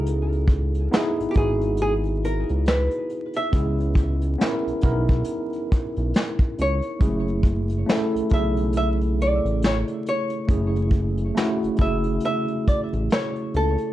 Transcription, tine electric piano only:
X:1
M:4/4
L:1/16
Q:"Swing 16ths" 1/4=69
K:F#m
V:1 name="Tine electric piano"
[B,^DEG]2 z2 [B,DEG]2 [B,DEF]6 z4 | [B,CEG]3 z [B,CE^A]2 [B,^DEA]6 z4 | [G,A,CEG]3 z [A,CEA]2 [C,A,EG]6 z4 | [A,CEG]3 z [A,CEF]2 [C,A,EG]6 z4 |]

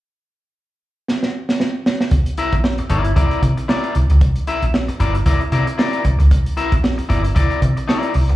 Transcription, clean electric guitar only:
X:1
M:4/4
L:1/16
Q:"Swing 16ths" 1/4=115
K:Cmix
V:1 name="Clean electric guitar"
z16 | z2 [EBe] z3 [EBd]2 [EBd]2 z2 [EBd]2 z2 | z2 [EBe] z3 [EBd] z [EBd] z [EBd]2 [EBd]2 z2 | z2 [EBe] z3 [EBd] z [EBd]2 z2 [EBd]2 z2 |]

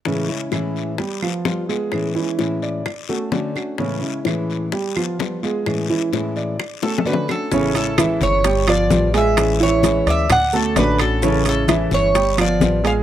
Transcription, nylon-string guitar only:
X:1
M:4/4
L:1/8
Q:1/4=129
K:A
V:1 name="Nylon-string guitar"
[A,,E,G,CE] [G,CE] [A,,E,G,CE]2 z [B,=F] [=G,B,F] [B,F] | [A,,E,G,CE] [G,CE] [A,,E,G,CE]2 z [A,CF] [D,A,CF] [A,CF] | [A,,E,G,CE] [G,CE] [A,,E,G,CE]2 z [B,=F] [=G,B,F] [B,F] | [A,,E,G,CE] [G,CE] [A,,E,G,CE]2 z [A,CF] [D,A,CF] [A,CF] |
[E,G,CE] [G,CE] [E,G,CE]2 z [B,=F] [=G,B,F] [B,F] | [E,G,CE] [G,CE] [E,G,CE]2 z [A,CF] [D,A,CF] [A,CF] | [E,G,CE] [G,CE] [E,G,CE]2 z [B,=F] [=G,B,F] [B,F] |]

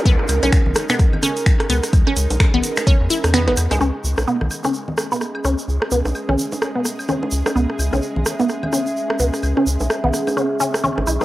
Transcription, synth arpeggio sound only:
X:1
M:4/4
L:1/16
Q:"Swing 16ths" 1/4=128
K:C#dor
V:1 name="Synth arpeggio sound"
B, z2 C z3 B, z2 C z3 B, z | z C z3 B, z2 C z E z B, B, z G, | C z3 B, z2 C z3 B, z2 C z | z2 B, z2 C z3 B, z2 C z3 |
B, z2 C z3 B, z2 C z3 B, z | z C z3 B, z2 C z C z C z E D |]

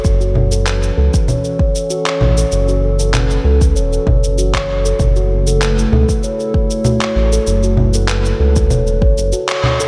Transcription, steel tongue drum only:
X:1
M:4/4
L:1/16
Q:"Swing 16ths" 1/4=97
K:F#m
V:1 name="Steel tongue drum"
z F z A B2 A2 c2 c z F c z A | z F z A z2 A2 c2 c z F c z A | z F z A B2 A2 c2 c z F c z A | z F z A B2 A2 c2 c z F c z A |]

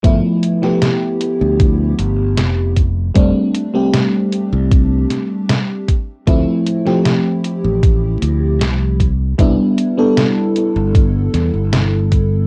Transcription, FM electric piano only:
X:1
M:4/4
L:1/16
Q:1/4=77
K:Gmix
V:1 name="FM electric piano"
[F,A,B,E]3 [F,A,B,G] z12 | [G,A,CD]3 [G,A,CG] z12 | [F,A,CE]3 [F,A,CG] z12 | [G,B,DE]3 [G,B,DA] z12 |]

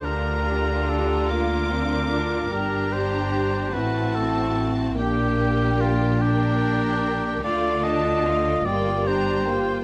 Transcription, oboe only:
X:1
M:6/8
L:1/8
Q:3/8=49
K:Gm
V:1 name="Oboe"
B2 A B3 | B c2 _c A z | G2 F G3 | d e2 d c2 |]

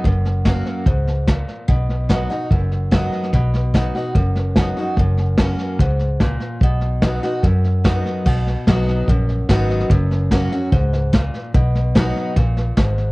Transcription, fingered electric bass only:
X:1
M:4/4
L:1/8
Q:1/4=146
K:B
V:1 name="Fingered electric bass" clef=bass
F,,,4 C,,4 | B,,,4 F,,,4 | B,,,4 F,,,4 | F,,,4 C,,4 |
B,,,4 F,,4 | B,,,2 B,,,2 A,,,2 G,,,2 | F,,,4 C,,4 | B,,,4 A,,,2 G,,,2 |]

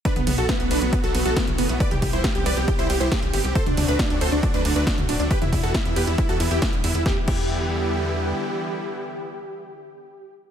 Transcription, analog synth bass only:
X:1
M:4/4
L:1/16
Q:1/4=137
K:Em
V:1 name="Analog synth bass" clef=bass
z B,,, B,,, B,,, z B,,, B,,, B,,, z B,,, B,,, B,,, z B,,, F,,, B,,, | z C,, C,, C,, z C,, C,, C,, z C,, C,, C,, z C,, G,,, C,, | z D,, D,, D,, z D,, D,, D,, z D,, D,, D,, z D,, D,,, D,, | z E,, E,, E,, z E,, E,, E,, z E,, E,, E,, z E,,, E,, E,, |
E,, z E,,8- E,,2 z4 | z16 |]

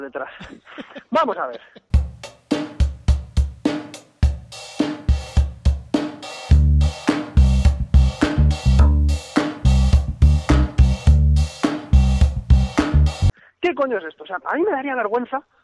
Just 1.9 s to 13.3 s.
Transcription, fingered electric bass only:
X:1
M:4/4
L:1/16
Q:1/4=105
K:Dmix
V:1 name="Fingered electric bass" clef=bass
z16 | z16 | D,,3 z3 C,,2 z2 C,, z2 D,, z C,, | D,,3 z3 C,,2 z2 D,, z C,, z C,, z |
D,,3 z3 C,,2 z2 C,, z2 D,, z F,,, |]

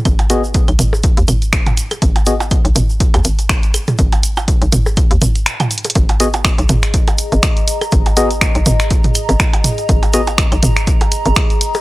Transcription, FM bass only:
X:1
M:4/4
L:1/16
Q:"Swing 16ths" 1/4=122
K:G#m
V:1 name="FM bass" clef=bass
G,,,4 z B,,, G,,,2 z D,, G,,,4 z2 | G,,,4 z B,,, G,,,2 z D,, G,,,4 z2 | G,,,4 z B,,, G,,,2 z D,, G,,,2 z4 | G,,,4 z B,,, G,,,2 z3 G,,, z4 |
G,,,4 z B,,, G,,,2 z3 G,,, z4 | G,,,4 z B,,, G,,,2 z3 G,,, z4 |]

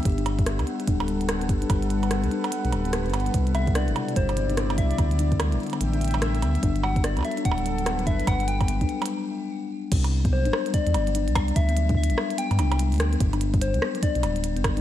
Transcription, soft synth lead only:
X:1
M:4/4
L:1/8
Q:"Swing 16ths" 1/4=146
K:G
V:1 name="Soft synth lead"
z8 | z8 | z e d2 c3 e- | e z6 z |
z f d e f3 e | f g4 z3 | z2 c2 d4 | e2 e2 g2 z2 |
z2 c2 d4 |]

